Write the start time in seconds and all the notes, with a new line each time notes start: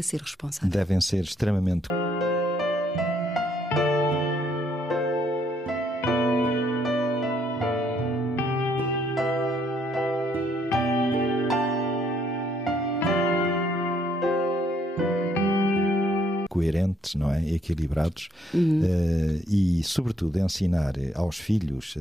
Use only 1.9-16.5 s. Already playing: F3 D4 F4 G#4 C5
2.21 C5
2.59 D5
2.94 F3 E5
3.36 F5
3.71 D3 A4
3.76 F4 A4 D5
4.11 C4 F4 C5
4.90 F4 A4 C5
5.66 C4 E5
6.04 B2 F4 A4 B4 D5
6.44 D4 F4 A4
6.85 D5
7.22 E5
7.59 A2 A4 D5 F5
7.98 B2
8.39 C3 G4
8.78 E4 G4 B4
9.17 G4 B4 E5
9.94 G4 B4 E5
10.34 E4
10.72 B2 G4 D5 G5
11.12 D4 F4 A4
11.50 D5 F5 A5
12.66 D4 F5
13.02 F3 C4 F4 G4
13.06 F4 G4 D5
13.44 G4
14.22 F4 G4 C5
14.97 F3 D4 F4 B4
15.36 G3 G4
15.76 F4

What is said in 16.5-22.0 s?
coerentes, não é? Equilibrados uhum. e, sobretudo, ensinar aos filhos,